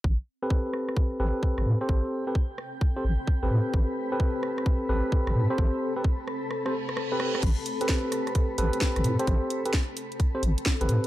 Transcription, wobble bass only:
X:1
M:4/4
L:1/16
Q:"Swing 16ths" 1/4=130
K:Am
V:1 name="Wobble bass" clef=bass
A,,, z8 z A,,, z2 A,,, A,, z | A,,, z8 z A,,, z2 A,,, A,, z | A,,, z8 z A,,, z2 A,,, A,, z | A,,, z12 z3 |
A,,, z8 z A,,, z2 A,,, A,, z | A,,, z8 z A,,, z2 A,,, A,, z |]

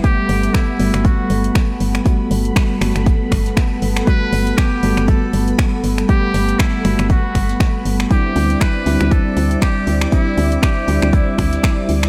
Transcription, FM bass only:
X:1
M:4/4
L:1/16
Q:"Swing 16ths" 1/4=119
K:G
V:1 name="FM bass" clef=bass
z2 G,,,2 z2 G,,, G,,,2 z G,,,2 z2 G,,,2 | z2 G,,,2 z2 G,,, G,,,2 z G,,,2 z2 G,,,2 | z2 G,,,2 z2 G,,, G,,,2 z G,,,2 z2 G,,,2 | z2 G,,,2 z2 G,,, G,,,2 z G,,,2 z2 G,,,2 |
z2 D,,2 z2 D,, D,,2 z D,,2 z2 D,,2 | z2 D,,2 z2 D,, D,,2 z D,,2 z2 D,,2 |]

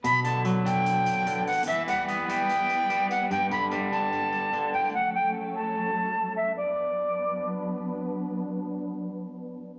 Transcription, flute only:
X:1
M:4/4
L:1/8
Q:1/4=147
K:Bm
V:1 name="Flute"
b a z g4 f | e f z g4 f | g b z a4 g | f g z a4 e |
d6 z2 | z8 |]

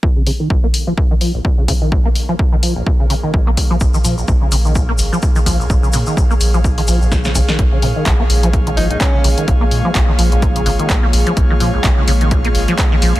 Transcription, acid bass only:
X:1
M:4/4
L:1/16
Q:"Swing 16ths" 1/4=127
K:Bbm
V:1 name="Acid bass" clef=bass
B,, D, D, E, B,,, B, z F, z E, F, B,,, B,, D, D, E, | B,,, B, z F, z E, F, B,,, B,, D, D, E, B,,, B, z F, | z E, F, B,,, B,, D, D, E, B,,, B, z F, z E, F, B,,, | B,, D, D, E, B,,, B, z F, z E, F, B,,, B,, D, D, E, |
B,, D, D, E, B,,, B, z F, z E, F, B,,, B,, D, D, E, | B,,, B, z F, z E, F, B,,, B,, D, D, E, B,,, B, z F, | z E, F, B,,, B,, D, D, E, B,,, B, z F, z E, F, B,,, |]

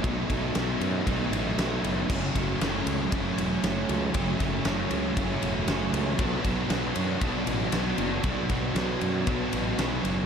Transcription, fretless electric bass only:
X:1
M:4/4
L:1/8
Q:1/4=117
K:Bdor
V:1 name="Fretless electric bass" clef=bass
B,,, B,,, B,,, F,, B,,, A,,, B,,, F,,, | F,,, F,,, F,,, C,, F,,, E,,, F,,, C,, | F,,, F,,, F,,, C,, F,,, E,,, F,,, C,, | B,,, B,,, B,,, F,, B,,, A,,, B,,, F,,, |
B,,, B,,, B,,, F,, B,,, A,,, B,,, F,,, |]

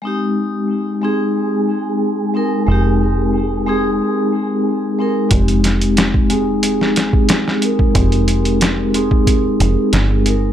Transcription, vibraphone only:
X:1
M:4/4
L:1/8
Q:1/4=91
K:Fm
V:1 name="Vibraphone"
[A,CEG]3 [A,CEA] z3 [A,CEB] | [A,CEG]3 [A,CEA] z3 [A,CEB] | [A,CG]3 [A,CEA] z3 [A,CEB] | [A,CEG]3 [A,CEA] z3 [A,CEB] |]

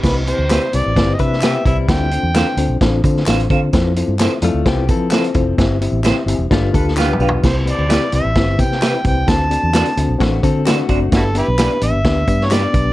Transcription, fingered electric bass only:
X:1
M:4/4
L:1/16
Q:1/4=130
K:C
V:1 name="Fingered electric bass" clef=bass
C,,3 D,,2 z C,, A,,, G,,,2 C,4 C,,2 | D,,3 E,,2 z D,, B,,, A,,,2 D,2 A,,,2 D,2 | F,,3 G,,2 z F,, D,, C,,2 F,4 F,,,2 | G,,,3 A,,,2 z G,,, E,,, G,,,2 D,,4 B,,,2 |
C,,3 D,,2 z C,, A,,, G,,,2 C,4 C,,2 | D,,3 E,,2 z D,, B,,, A,,,2 D,4 ^F,,,2 | G,,,3 B,,,2 z A,,, G,,, D,,2 G,,4 B,,,2 |]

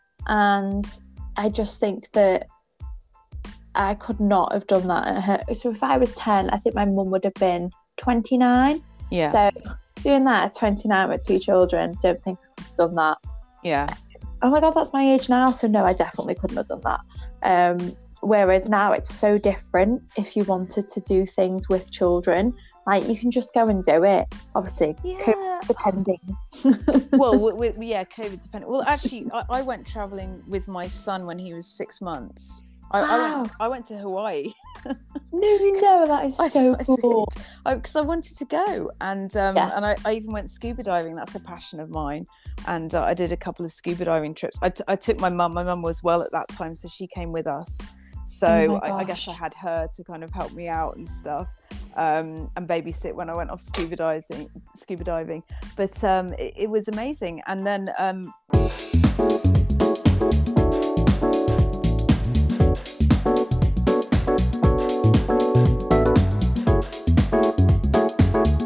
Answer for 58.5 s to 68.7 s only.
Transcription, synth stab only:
X:1
M:4/4
L:1/16
Q:"Swing 16ths" 1/4=118
K:F#m
V:1 name="Synth stab"
[A,EFGc] z4 [A,EFGc] z4 [A,EFGc] z2 [A,EFGc] z2 | [DEFAc]4- [DEFAc] [DEFAc]8- [DEFAc]3 | [B,DFAc] z4 [B,DFAc] z4 [B,DFAc] z2 [B,DFAc] z2 | [B,DFAc]4- [B,DFAc] [B,DFAc]4- [B,DFAc] [B,DFAe] [B,DFAB] z4 |
[A,EFGc] z4 [A,EFGc] z4 [A,EFGc] z2 [A,EFGc] z2 |]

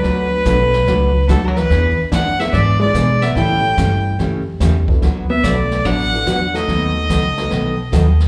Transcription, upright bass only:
X:1
M:4/4
L:1/8
Q:"Swing" 1/4=144
K:Bm
V:1 name="Upright bass" clef=bass
D,,2 B,,,2 C,,2 D,,2 | E,, z F,,2 ^G,,2 B,,2 | A,,2 G,,2 F,,2 E,,2 | D,,2 B,,,2 A,,,2 E,,2 |
^D,,2 C,,2 B,,,2 D,,2 |]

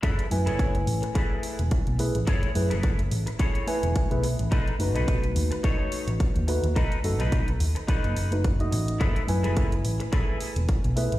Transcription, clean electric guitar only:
X:1
M:4/4
L:1/16
Q:"Swing 16ths" 1/4=107
K:F#dor
V:1 name="Clean electric guitar"
[EGAB]2 z [EGAc]2 z3 [EGAB]3 z4 z | [EGAc]2 z [EGAB]2 z3 [EGAc]3 z4 z | [DAB]2 z [DAB]2 z3 [DAc]3 z4 z | [DAB]2 z [DAB]2 z3 [DAB]3 z4 z |
[EGAB]2 z [EGAB]2 z3 [EGAB]3 z4 z |]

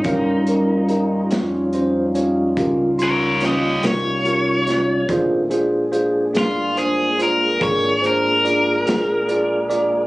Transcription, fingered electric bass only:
X:1
M:12/8
L:1/8
Q:3/8=48
K:Eb
V:1 name="Fingered electric bass" clef=bass
G,,3 F,,3 _D,,3 C,,3 | z3 G,,,3 A,,,3 B,,,3 |]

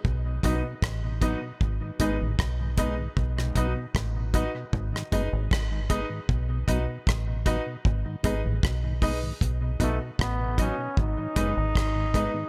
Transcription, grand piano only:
X:1
M:4/4
L:1/8
Q:1/4=77
K:G#phr
V:1 name="Grand piano"
z [DFBd] z [DFBd] z [DGBd] z [DGBd] | z [DFBd] z [DFBd] z [DGBd] z [DGBd] | z [DFBd] z [DFBd] z [DGBd] z [DGBd] | z [DFBd] z [DFBd] z [DGBd] z [DGBd] |]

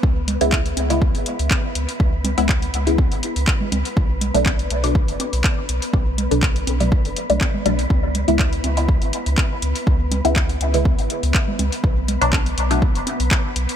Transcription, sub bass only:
X:1
M:4/4
L:1/16
Q:"Swing 16ths" 1/4=122
K:C#phr
V:1 name="Sub bass" clef=bass
C,,3 C,,3 C,,3 G,,, z C,, z2 C,, z | C,,3 C,,3 C,,3 G,,, z C,, z2 C,, z | B,,,3 B,,,3 B,,,3 F,,, z B,,, z2 B,,, z | B,,,3 B,,,3 B,,,3 F,,, z B,,, z2 B,,,2 |
C,,3 C,,3 C,,3 G,,, z C,, z2 C,, z | C,,3 C,,3 C,,3 G,,, z C,, z2 C,, z | B,,,3 B,,,3 B,,,3 F,,, z B,,, z2 B,,, z |]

